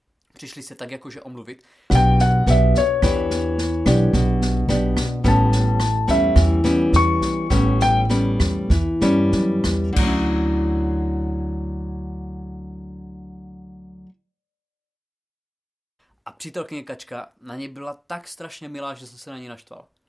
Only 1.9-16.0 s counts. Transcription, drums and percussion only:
1.91 kick medium
1.91 cross-stick medium
1.91 snare soft
2.19 snare soft
2.47 snare soft
2.75 kick soft
2.75 snare soft
3.02 kick soft
3.02 cross-stick soft
3.02 snare soft
3.30 snare soft
3.58 snare soft
3.86 kick soft
3.86 cross-stick medium
3.86 snare soft
4.13 kick medium
4.13 snare soft
4.42 snare soft
4.69 snare soft
4.97 kick soft
4.97 cross-stick medium
4.97 snare soft
5.24 kick soft
5.24 snare soft
5.52 snare soft
5.80 cross-stick medium
5.80 snare soft
6.08 kick soft
6.08 snare soft
6.36 kick soft
6.36 cross-stick medium
6.36 snare soft
6.64 snare soft
6.93 snare soft
7.21 kick soft
7.21 snare soft
7.50 kick soft
7.50 cross-stick soft
7.50 snare soft
7.80 snare soft
8.10 snare soft
8.40 kick soft
8.40 cross-stick medium
8.40 snare soft
8.70 kick medium
8.70 snare soft
9.01 snare soft
9.32 snare soft
9.64 kick soft
9.64 cross-stick soft
9.64 snare soft
9.96 kick medium
9.96 crash soft

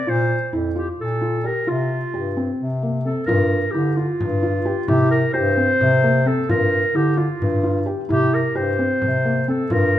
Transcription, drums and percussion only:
3.29 frame drum medium
4.21 frame drum medium
4.66 frame drum soft
4.88 frame drum medium
5.81 frame drum medium
6.26 frame drum soft
6.50 frame drum medium
7.42 frame drum soft
7.87 frame drum soft
8.10 frame drum soft
8.34 frame drum soft
8.57 frame drum soft
9.02 frame drum soft
9.70 frame drum medium

